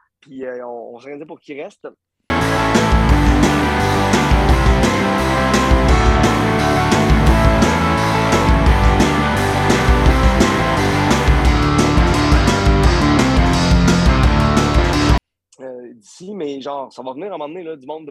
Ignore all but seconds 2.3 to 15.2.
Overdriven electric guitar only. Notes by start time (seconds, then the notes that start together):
Already playing: A3 C#4 E4 A4
2.56 C#4 E4 A4
2.60 A3
2.75 A2 E3 A3 C#4 E4 A4
3.11 G2 D3 G3 B3 D4 G4
3.43 G3 B3 D4
3.48 G4
3.60 G3 B3 D4 G4
3.94 B3 D4 G4
3.99 G3
4.13 G2 D3 G3 B3 D4 G4
4.50 C3 G3 C4 E4 G4 C5
4.82 C4 E4 G4
4.87 C5
4.98 E4 G4 C5
5.03 C4
5.34 E4 G4 C5
5.39 C4
5.51 C3 G3 C4 E4 G4 C5
5.86 D2 A2 D3 A3
5.91 F#4
6.24 A2 D3 A3 F#4
6.41 D3 A3 F#4
6.76 D3 A3 F#4
6.93 D2 A2 D3 A3 F#4
7.29 A2 E3 A3 C#4 E4 A4
7.64 A3 C#4 E4 A4
7.79 A3 C#4 E4 A4
8.14 A3 C#4 E4 A4
8.31 A2 E3 A3 C#4 E4
8.35 A4
8.66 G2 D3 G3 B3 D4 G4
9.02 G3 B3 D4 G4
9.19 G3 B3 D4 G4
9.54 G3 B3 D4 G4
9.71 G2 D3 G3 B3 D4
9.76 G4
10.07 C3 G3 C4 E4 G4 C5
10.40 C4 E4 G4 C5
10.58 C4 E4 G4 C5
10.76 G2 D3 G3 B3 D4
10.80 G4
10.91 G3 B3 D4 G4
11.08 G2 D3 G3 B3 D4
11.13 G4
11.45 D2 D3
11.96 F2 F3
12.13 D2 D3
12.33 G2 G3
12.85 F2 F3
13.00 D2 D3
13.18 C3 C4
13.36 F2 F3
14.07 C3 C4
14.25 D2 D3
14.78 F2 F3
14.91 D2 D3
15.09 G2 G3